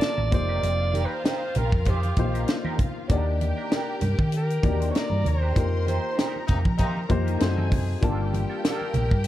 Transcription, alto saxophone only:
Already playing: D5
0.35 D5
1.05 B4
1.13 C5
1.58 A#4
1.90 G4
3.75 A#4
4.37 A#4
4.91 C#5
4.98 D5
5.28 C5
5.59 A#4
5.89 C5
8.67 A#4

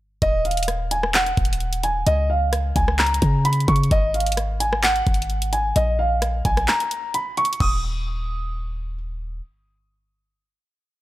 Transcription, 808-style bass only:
0.22 D#1
1.37 D#1
2.07 C#2
2.76 C#2
3.22 C#3
3.68 C#3
3.91 G#1
5.07 G#1
5.76 A#1
6.45 A#1
7.60 D#1

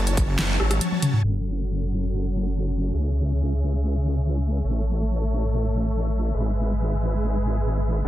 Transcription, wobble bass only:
Already playing: F#1
0.39 F#1
0.60 G#1
1.24 F#1
2.94 C#2
4.64 A1
6.34 G#1

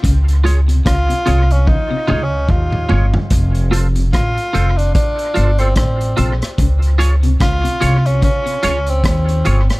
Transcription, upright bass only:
0.05 C#2
0.87 C#2
1.28 C2
2.10 C#2
2.49 D#2
2.92 G1
3.32 F1
4.14 A1
4.55 F1
5.37 G1
5.77 A1
6.19 A#1
6.59 C#2
7.41 C#2
7.82 C2
8.64 C#2
9.04 D#2
9.47 G1

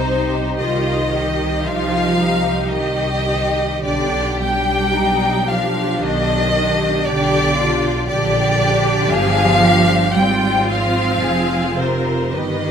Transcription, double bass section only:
Already playing: C2
0.60 C2
1.66 C2
2.74 C2
3.85 B1
4.96 B1
6.01 B1
7.05 B1
8.08 A#1
9.11 G1
10.16 G#1
11.22 F1
12.33 G1

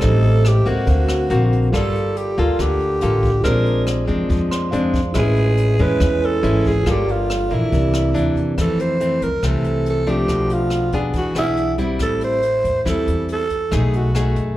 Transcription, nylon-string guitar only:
0.01 A2 G3 C4 D#4
0.66 A#3 C4 F#4
0.87 D3
1.30 A#3 C4 F#4
1.73 G3 A#3 F4 A4
2.38 A#3 F4 A4
2.60 D3
3.02 A#3 F4 A4
3.43 A#2 G#3 C4 D4
4.08 G#3 C4 D4
4.29 F3
4.72 G#3 C4 D4
5.15 A2 G#3 C#4 E4
5.79 G#3 C#4 E4
6.00 E3
6.43 G#3 C#4 E4
6.86 G3 A#3 F4 A4
7.50 E3 A#3 D4
7.73 C3
8.14 E3 A#3 D4
8.58 F2 E3 A3 C4
9.00 E3 A3 C4
9.43 C3 E3 A3 C4
10.07 F3 A3 D4
10.29 B2
10.94 B3 D4 G#4
11.15 E3
11.36 B3 D4 G#4
11.78 G3 C4 E4
12.00 A2
12.85 E3 G3 C4 E4
13.71 B2 A3 D#4 G#4
14.15 A3 D#4 G#4

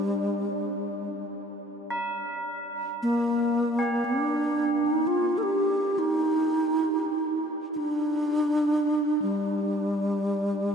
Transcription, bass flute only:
Already playing: G3
3.02 A#3
4.05 D4
4.86 D#4
5.07 F4
5.38 A4
5.43 G4
5.99 D#4
7.74 D4 D#4
9.22 G3

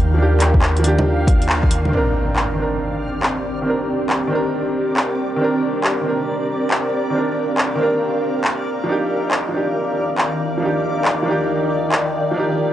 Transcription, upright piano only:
Already playing: F3 D4 G4
0.14 F3 D4
0.22 G4
0.79 F3
0.84 D4 G4
1.89 D#3 C4
1.94 D4 A#4
2.54 D#3 C4
2.59 D4 A#4
3.62 D#3 C4
3.67 D4 A#4
4.27 D#3 C4
4.33 D4 A#4
5.36 D#3 C4
5.42 D4 A#4
6.01 D#3 C4
6.06 D4 A#4
7.10 D#3 C4
7.15 D4 A#4
7.75 D#3 C4
7.81 D4 A#4
8.84 F3 D4
8.89 D#4 G4
9.49 F3 D4
9.54 D#4 G4
10.58 F3 D4
10.63 D#4 G4
11.23 F3 D4
11.28 D#4 G4
12.31 F3 D4
12.37 D#4 G4

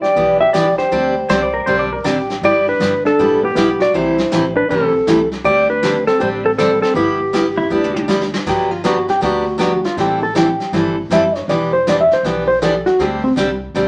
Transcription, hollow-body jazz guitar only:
0.02 G4
0.41 G4
0.54 G4
0.78 G4
2.44 G4
2.67 D4
3.05 D4
3.43 B3
3.55 B3
3.80 F#4
3.94 E4
4.56 D4
4.69 C4
5.45 G4
5.69 D4
6.08 C4
6.20 G4
6.45 C4
6.58 C4
6.81 C4
6.96 B3
8.49 G4
8.71 F4
8.86 F#4
9.10 G4
9.25 F#4
9.61 F#4
9.85 F4
10.00 G4
10.23 A4
10.38 G4
11.13 E5
11.36 C#5
11.49 D5
11.73 C5
11.89 D5
12.01 E5
12.13 C5
12.26 B4
12.48 C5
12.63 A4
12.86 F#4
13.01 G4
13.24 C4

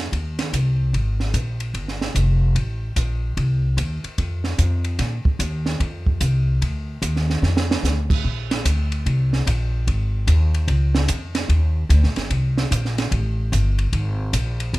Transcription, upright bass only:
Already playing: F2
0.12 D#2
0.53 C2
0.93 G#1
1.34 A#1
1.74 G1
2.15 F1
2.55 A1
2.96 A#1
3.37 C2
3.77 D#2
4.04 muted upright bass stroke
4.18 F2
4.58 F2
4.99 A#2
5.25 muted upright bass stroke
5.39 D#2
5.80 F2
6.21 C2
6.61 D2
7.02 D#2
7.42 F2
7.83 D2
8.24 A#1
8.65 D2
9.06 C2
9.47 A#1
9.87 G#1
10.27 D#2
10.68 C#2
11.09 F2
11.49 D#2
11.89 D2
12.03 A#1
12.17 G1
12.30 C2
12.71 A#1
13.11 A1
13.52 G1
13.93 G#1
14.33 A#1
14.73 G1

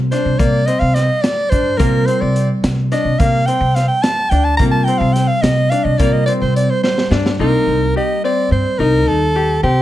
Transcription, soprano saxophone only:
0.12 C5
0.38 D5
0.66 D#5
0.80 F5
0.94 D#5
1.22 D5
1.50 C5
1.78 A#4
2.06 C5
2.21 D5
2.92 D#5
3.19 F5
3.46 G5
3.75 F5
3.88 G5
4.03 A5
4.30 G5
4.44 A5
4.57 A#5
4.71 A5
4.84 G5
4.98 F5
5.13 G5
5.28 F5
5.42 D#5
5.70 F5
5.84 D#5
5.98 D5
6.13 D#5
6.26 D5
6.42 C5
6.56 D5
6.70 C5
6.83 C5
7.40 A#4
7.97 D#5
8.25 D5
8.52 C5
8.79 A#4
9.08 A4
9.64 G4

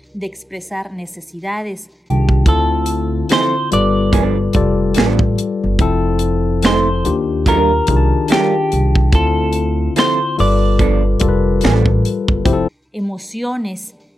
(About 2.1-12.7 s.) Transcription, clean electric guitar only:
Already playing: G4
2.49 A4
3.33 C5
3.73 D5
6.66 C5
7.49 A#4
8.32 G4
9.15 A4
9.99 C5
10.40 D5

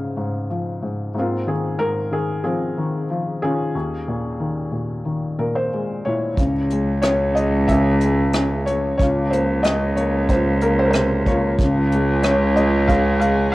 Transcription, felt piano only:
Already playing: C#2 G#2 C#3 G#3 F4 G#4 C5 C#5 F5
0.17 G#2
0.50 F3
0.82 G#2
1.14 G#2 C4
1.19 A#3 F4
1.46 D#3 G#4
1.78 G#2 A#4
2.10 D#3 G#4
2.44 F3 C4 F4 G#4
2.77 D#3
3.10 F3
3.42 D#3 C#4 F4 G#4
3.75 D#2
4.08 A#2
4.40 D#3
4.72 A#2
5.05 D#3
5.39 A#2 A#4
5.55 C5
5.73 G#3
6.05 A#2 E4 C#5
6.38 C#3
6.72 G#3
7.02 C#4 C#5
7.35 G#3 D#5
7.67 C#3 E5
7.72 G#4
8.04 G#3
8.36 C#4
8.66 G#3 C#5
8.97 C#3 C#5
9.02 F4
9.30 A#3 C5
9.63 C#4 D#5
9.96 A#3 C#5
10.30 F4 C5
10.62 A#3 A#4
10.79 C5
10.86 A#4
10.91 C5
10.95 C3
11.27 A#3 F4 C#5
11.61 C#3
11.95 G#3
12.23 C#4 C#5
12.56 G#3 D#5
12.87 C#3 G#4 F5
13.20 G#3 F5

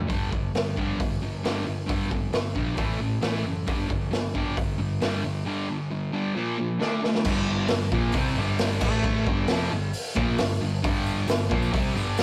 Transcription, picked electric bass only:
0.10 G1
0.33 G1
0.54 G1
1.00 G1
1.21 G1
1.43 G1
1.67 G1
1.90 G1
2.11 G1
2.32 G1
2.56 A#1
2.78 A1
2.99 A1
3.22 A1
3.44 F#1
3.68 G1
3.90 G1
4.12 G1
4.57 G1
4.79 G1
5.03 G1
5.24 G1
7.25 G1
7.70 G1
7.93 A#1
8.14 C2
8.36 G1
8.82 A1
9.27 G1
9.49 F1
9.72 G1
10.16 A#1
10.39 G1
10.62 G1
10.84 G1
11.27 G1
11.51 A#1
11.74 C2
11.95 G1

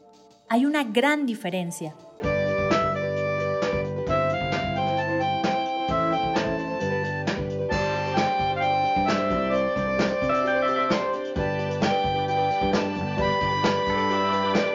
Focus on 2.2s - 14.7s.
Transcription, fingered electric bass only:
2.24 G1
2.58 G1
2.82 G1
3.73 G1
4.07 G1
4.40 G1
4.64 G1
5.89 A1
6.24 A1
6.47 A1
6.81 G1
7.38 G1
7.72 G1
8.39 G1
8.96 G2
9.30 C2
9.77 C2
10.22 C3
11.36 G1
12.04 G1
12.62 G2
12.96 G1
13.41 G1
13.87 G2

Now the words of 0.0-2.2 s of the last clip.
Hay una gran diferencia